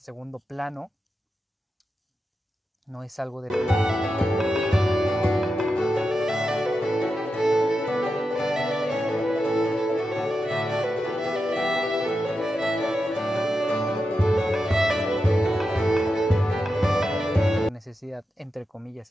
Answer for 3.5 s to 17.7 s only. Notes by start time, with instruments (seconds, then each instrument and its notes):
3.51 bouzouki D3 B3 F#4, fiddle A4, bodhran
3.61 bodhran
3.68 bouzouki A2 E3 C#4 G4, fiddle F#5, bodhran
3.89 fiddle E5
4.02 bouzouki A2 E3 C#4 G4, fiddle C#5
4.18 bouzouki A2 E3 C#4 G4, fiddle A4, bodhran
4.39 fiddle C#5, bodhran
4.55 bouzouki E3 C#4 G4, bodhran
4.63 bodhran
4.71 bouzouki A2 E3 D4 F#4, fiddle D5, bodhran
5.06 bouzouki A2 E3 D4 F#4
5.23 bouzouki A2 E3 D4 F#4, bodhran
5.43 bodhran
5.58 bouzouki E3 D4 F#4, bodhran
5.68 bodhran
5.76 bouzouki A2 D3 A3 F#4, fiddle A4
5.95 bouzouki A2 D3 A3 F#4, fiddle C#5
6.03 bouzouki D3 A3 F#4
6.11 fiddle D5
6.20 bouzouki D3 A3 F#4
6.28 bouzouki A2 D3 A3 F#4, fiddle E5
6.48 bouzouki A2 D3 A3 F#4, fiddle D5
6.56 bouzouki D3 A3 F#4
6.66 fiddle B4
6.72 bouzouki D3 A3 F#4
6.81 bouzouki A2 E3 C#4 E4, fiddle A4
7.00 bouzouki A2 E3 C#4 E4, fiddle F#4
7.08 bouzouki E3 C#4 E4
7.16 fiddle G4
7.25 bouzouki E3 C#4 E4
7.33 bouzouki A2 E3 C#4 E4, fiddle A4
7.51 bouzouki A2 E3 C#4 E4
7.60 bouzouki E3 C#4 E4
7.69 fiddle A4
7.78 bouzouki E3 C#4 E4
7.84 bouzouki G2 D3 B3 D4, fiddle B4
8.02 bouzouki G2 D3 B3, fiddle G4
8.07 bouzouki D4
8.13 bouzouki D3 B3 D4
8.19 fiddle B4
8.30 bouzouki D3 B3 D4
8.36 bouzouki G2 D3 B3 D4, fiddle D5
8.56 bouzouki G2 D3 B3 D4, fiddle E5
8.66 bouzouki D3 B3 D4
8.71 fiddle D5
8.82 bouzouki D3 B3 D4
8.88 bouzouki A2 E3 C#4 E4, fiddle C#5
9.09 bouzouki A2 E3 C#4 E4, fiddle A4
9.18 bouzouki E3 C#4 E4
9.23 fiddle B4
9.36 bouzouki E3 C#4 E4, fiddle A4
9.44 bouzouki A2 E3 C#4 E4
9.63 bouzouki A2 E3 C#4 E4
9.72 bouzouki E3 C#4 E4
9.77 fiddle A4
9.89 bouzouki E3 C#4 E4
9.94 bouzouki A2 D3, fiddle A4
9.98 bouzouki A3 F#4
10.12 bouzouki A2, fiddle C#5
10.16 bouzouki D3 A3 F#4
10.24 bouzouki D3 A3 F#4
10.31 fiddle D5
10.42 bouzouki D3 A3 F#4
10.47 bouzouki A2 D3, fiddle E5
10.52 bouzouki A3 F#4
10.68 bouzouki A2 D3 A3 F#4, fiddle D5
10.78 bouzouki D3 A3 F#4
10.83 fiddle B4
10.96 bouzouki D3 A3 F#4
11.00 bouzouki G2, fiddle B4
11.04 bouzouki E3 B3 G4
11.20 fiddle E5
11.24 bouzouki G2 E3 B3 G4
11.32 bouzouki E3 B3 G4, fiddle D5
11.48 bouzouki E3 B3 G4
11.53 bouzouki G2 E3 B3 G4, fiddle E5
11.74 bouzouki G2 E3 B3 G4
11.82 bouzouki E3 B3 G4
11.89 fiddle E5
12.00 bouzouki E3 B3 G4
12.05 bouzouki A2 E3 C#4 E4, fiddle A4
12.25 bouzouki A2 E3 C#4, fiddle C#5
12.29 bouzouki E4
12.36 bouzouki E3 C#4 E4
12.42 fiddle D5
12.52 bouzouki E3 C#4 E4
12.59 bouzouki A2 E3 C#4 E4, fiddle E5
12.79 bouzouki A2 E3 C#4 E4, fiddle D5
12.88 bouzouki E3 C#4 E4
12.94 fiddle C#5
13.06 bouzouki E3 C#4 E4
13.13 bouzouki A2 F#3 A3, fiddle D5
13.17 bouzouki D4
13.34 bouzouki A2 F#3 A3 D4
13.43 bouzouki F#3 A3 D4
13.60 bouzouki F#3 A3 D4
13.68 bouzouki A2 F#3 A3 D4
13.87 bouzouki A2 F#3 A3 D4
13.95 bouzouki F#3 A3 D4
14.11 bouzouki F#3 A3 D4
14.19 bouzouki A2 F#3 A3 D4, fiddle A4, bodhran
14.38 bouzouki A2 F#3 A3 D4, fiddle C#5
14.47 bouzouki F#3 A3 D4
14.54 fiddle D5, bodhran
14.63 bouzouki F#3 A3 D4
14.70 bouzouki A2 F#3 A3 D4, fiddle E5, bodhran
14.81 bodhran
14.90 bouzouki A2 F#3 A3 D4, fiddle D5, bodhran
14.99 bouzouki F#3 A3 D4
15.07 fiddle B4
15.16 bouzouki F#3 A3 D4
15.24 bouzouki A2 E3 C#4 E4, fiddle A4, bodhran
15.43 bouzouki A2 E3 C#4 E4, fiddle F#4
15.53 bouzouki E3 C#4 E4
15.60 fiddle G4, bodhran
15.69 bouzouki E3 C#4 E4
15.76 bouzouki A2 E3 C#4 E4, fiddle A4, bodhran
15.87 bodhran
15.97 bouzouki A2 E3 C#4 E4, bodhran
16.06 bouzouki E3 C#4 E4
16.15 fiddle A4
16.23 bouzouki E3 C#4 E4
16.30 bouzouki G2 D3 B3 D4, fiddle B4, bodhran
16.50 bouzouki G2 D3 B3 D4, fiddle G4
16.58 bouzouki D3 B3 D4
16.66 fiddle B4, bodhran
16.75 bouzouki D3 B3 D4
16.83 bouzouki G2 D3 B3 D4, fiddle D5, bodhran
16.93 bodhran
17.02 bouzouki G2 D3 B3 D4, fiddle E5, bodhran
17.10 bouzouki D3 B3 D4
17.20 fiddle D5
17.27 bouzouki D3 B3 D4
17.35 bouzouki A2 E3 C#4 E4, fiddle C#5, bodhran
17.54 bouzouki A2 E3 C#4 E4, fiddle A4
17.62 bouzouki E3 C#4 E4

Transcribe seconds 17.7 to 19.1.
necesidad, entre comillas,